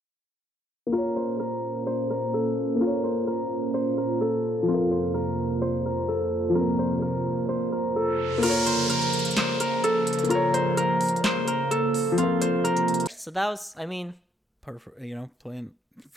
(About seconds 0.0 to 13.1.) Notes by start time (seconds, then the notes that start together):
0.87 A#3
0.92 A#2 A#3 C#4 F4 A#4
0.98 C#5
1.16 C5
1.40 A#4
1.87 C5
2.10 A#4
2.34 A4
2.75 A#3
2.81 F4 A#4
2.87 C#5
3.04 C5
3.27 A#4
3.74 C5
3.98 A#4
4.21 A4
4.63 F3
4.68 F2 C3 A#3 C4 F4, riser
4.74 A#4
4.91 C5
5.14 A#4
5.62 C5
5.86 A#4
6.08 A4
6.50 F3
6.55 C4 A#4
6.61 A#3
6.79 C5
7.02 A#4
7.49 C5
7.72 A#4
7.96 A4
8.38 A#3
8.43 C#3 F3 A#3 F4 A#4, closed hi-hat, crash, downlifter
8.49 C#5
8.66 C5, closed hi-hat
8.89 A#4, closed hi-hat
9.02 closed hi-hat
9.13 closed hi-hat
9.19 closed hi-hat
9.25 closed hi-hat
9.31 closed hi-hat
9.37 C5, snare, clap, closed hi-hat
9.60 A#4, closed hi-hat
9.84 A4, closed hi-hat
10.07 closed hi-hat
10.13 closed hi-hat
10.19 closed hi-hat
10.24 A#3, closed hi-hat
10.29 F4 A#4, closed hi-hat
10.35 C#5
10.54 C5, closed hi-hat
10.77 A#4, closed hi-hat
11.01 closed hi-hat, open hi-hat
11.09 closed hi-hat
11.16 closed hi-hat
11.24 C5, snare, clap, closed hi-hat
11.48 A#4, closed hi-hat
11.71 A4, closed hi-hat
11.94 open hi-hat
12.12 F3
12.18 C3 F3 C4 F4, closed hi-hat
12.23 A#4
12.41 C5, closed hi-hat
12.64 A#4, closed hi-hat
12.77 closed hi-hat
12.88 closed hi-hat
12.94 closed hi-hat
13.00 closed hi-hat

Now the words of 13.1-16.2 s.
So that was, I mean, part of, you know playing